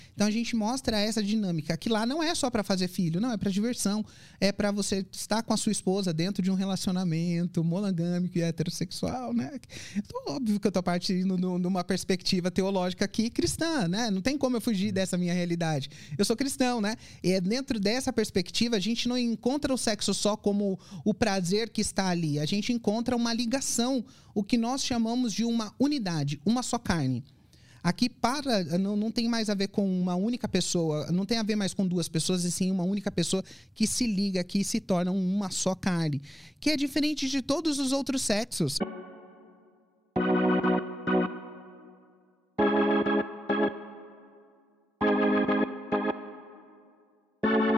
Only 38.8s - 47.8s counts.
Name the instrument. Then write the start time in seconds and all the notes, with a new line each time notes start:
tonewheel organ
40.16 F#3 B3 D#4 F#4
40.63 F#3 B3 D#4 F#4
41.07 F#3 B3 D#4 F#4
42.58 G#3 C#4 E4 G#4
43.06 G#3 C#4 E4 G#4
43.49 G#3 C#4 E4 G#4
45.01 G#3 C4 D#4 G#4
45.48 G#3 C4 D#4 G#4
45.92 G#3 C4 D#4 G#4
47.43 A3 C#4 F#4 A4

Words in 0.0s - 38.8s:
Então a gente mostra essa dinâmica que lá não é só para fazer filho, não é para diversão, é para você estar com a sua esposa dentro de um relacionamento monogâmico e heterossexual, né? Então, óbvio que eu tô partindo numa perspectiva teológica aqui cristã, né? Não tem como eu fugir dessa minha realidade. Eu sou cristão, né? E é dentro dessa perspectiva a gente não encontra o sexo só como o prazer que está ali. A gente encontra uma ligação, o que nós chamamos de uma unidade, uma só carne. Aqui para não, não tem mais a ver com uma única pessoa, não tem a ver mais com duas pessoas, e sim uma única pessoa que se liga, que se torna uma só carne. Que é diferente de todos os outros sexos.